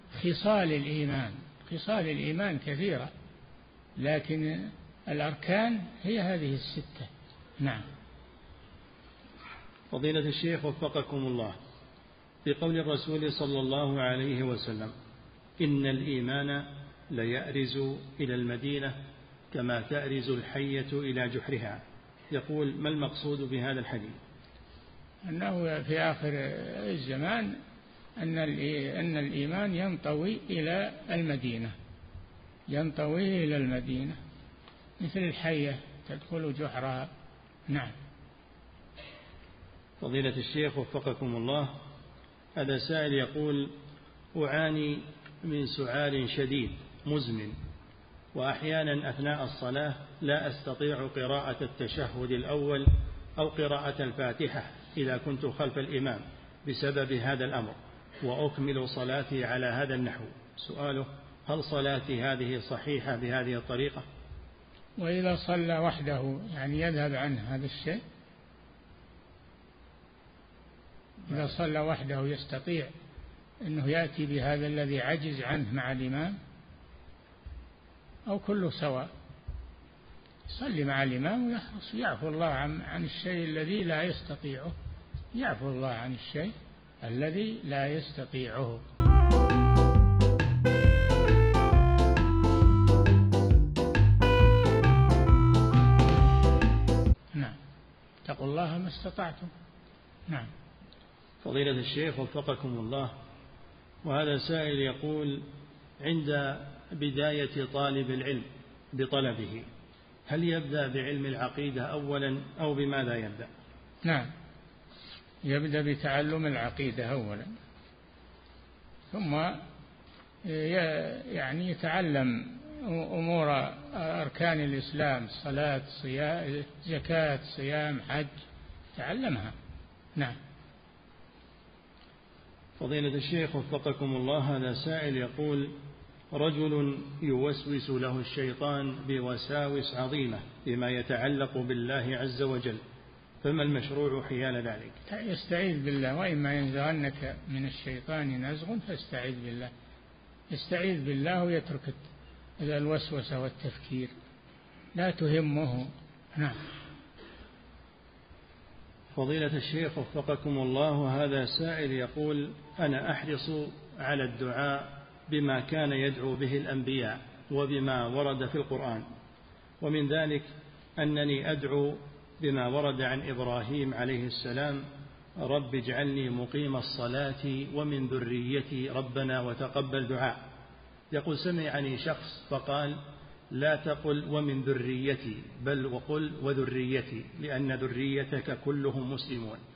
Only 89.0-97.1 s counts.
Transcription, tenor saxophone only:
89.08 G4
89.21 F4
89.37 G4
90.65 C5
91.09 B4
91.25 A4
91.54 G4
91.72 F4
92.17 E4
94.22 B4
94.64 A4
94.82 G4
95.10 F4
95.26 E4
95.71 G4

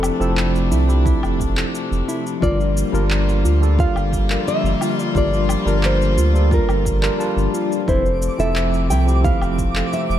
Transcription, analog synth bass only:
Already playing: F1
0.20 F1
0.71 C2
1.24 F1
1.92 F1
2.42 G1
2.93 G1
3.44 D2
3.96 G1
4.64 G1
5.15 G1
5.66 G1
6.17 D2
6.68 G1
7.37 G1
7.88 F1
8.39 F1
8.90 C2
9.41 F1
10.10 F1

